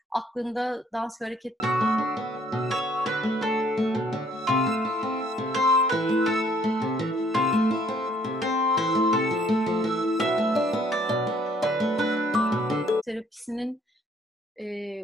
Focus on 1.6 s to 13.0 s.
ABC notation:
X:1
M:4/4
L:1/16
Q:1/4=84
K:D
V:1 name="Synth texture"
e'16- | e'16- | e'16- | e'16 |]
V:2 name="Music box"
z16 | z16 | z16 | z2 d z2 d z2 d z3 d' z2 A |]
V:3 name="Mandolin"
F6 c2 B2 A4 z2 | =F6 =c2 B2 A4 z2 | =F6 =c2 c2 A4 z2 | e4 d4 B2 B4 z2 |]
V:4 name="Harmonium"
[D,Fc]16 | [Ae]16- | [Ae]16 | [F,DB]16 |]
V:5 name="Steel-string acoustic guitar"
B,, A, D B, z B,, B,2 D, A, D2 A, B,, D, z | =C, A, E =C z C, C2 E, A, E2 A, C, E, z | =C, A, E =C z C, C2 E, A, C, =F, A, F, E, z | B,, A, D B, z B,, B,2 D, A, D2 A, B,, D, z |]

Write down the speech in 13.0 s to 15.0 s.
terapisinin e,